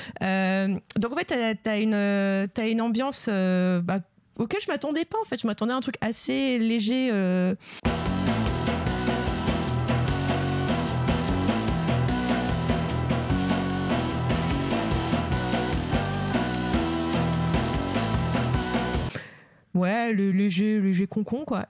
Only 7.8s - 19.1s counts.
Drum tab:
CC |--------|--------|--------|--------|
RD |xxxxxxxx|xxxxxxxx|xxxxxxxx|xxxxxxxx|
SD |o-o-o-o-|o-o-o-o-|o-o-o-o-|o-o-o-o-|
BD |oo-o-o-o|o--o----|oo-o-o-o|o--o----|

CC |x-------|--------|--------|
RD |-xxxxxxx|xxxxxxxx|xxxxxxxx|
SD |o-o-o-o-|o-o-o-o-|o-o-o-o-|
BD |oo-o-o-o|o---o---|oo-o-o-o|